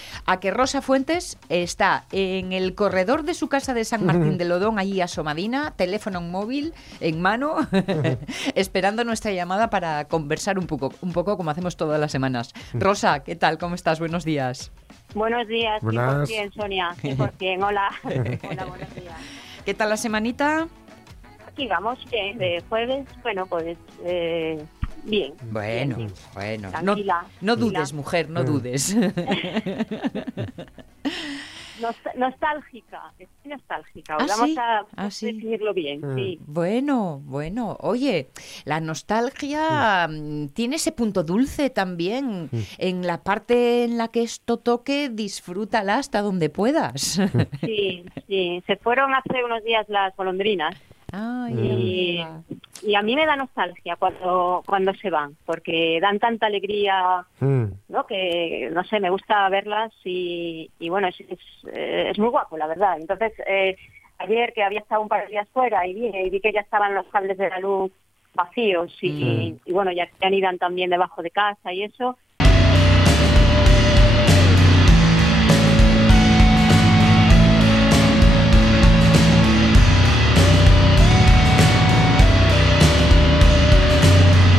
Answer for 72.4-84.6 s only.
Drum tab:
CC |x-x-x-x-x-x-x-x-|x-x-x-x-x-x-x-x-|x-x-x-x-x-x-x-x-|x-x-x-x-x-x-x-x-|
SD |----oo------o---|----oo-----oo---|----o------oo---|----oo-----oo---|
BD |o-----o-o-o-----|o-----o-o-o-----|o-----o-o-o-----|o-----o-o-o-----|

CC |x-x-x-x-x-x-x-x-|
SD |----oo-----oo---|
BD |o-----o-o-o-----|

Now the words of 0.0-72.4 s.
A que Rosa Fuentes está en el corredor de su casa de San Martín de Lodón, allí a Somadina, teléfono móvil en mano, esperando nuestra llamada para conversar un poco, un poco como hacemos todas las semanas. Mm. Rosa, ¿qué tal? ¿Cómo estás? Buenos días. Buenos días, Buenas. 100%, Sonia, 100%, hola. hola, buenos días. ¿Qué tal la semanita? Aquí vamos, bien, de jueves, bueno, pues eh, bien. Bueno, bueno. Tranquila, no, no dudes, mujer, no mm. dudes. nostálgica, estoy nostálgica. ¿Ah, Vamos a ¿Ah, decirlo bien. Mm. Sí. Bueno, bueno. Oye, la nostalgia mm, tiene ese punto dulce también. Mm. En la parte en la que esto toque, disfrútala hasta donde puedas. Sí, sí. Se fueron hace unos días las golondrinas y, a mí me da nostalgia cuando, cuando se van, porque dan tanta alegría, mm. ¿no? Que, no sé, me gusta verlas y, bueno, es, eh, es, muy guapo, la verdad. Entonces, eh, ayer que había estado un par de días fuera y vi, y vi que ya estaban los cables de la luz vacíos y, mm. bueno, ya, han ido también debajo de casa y eso.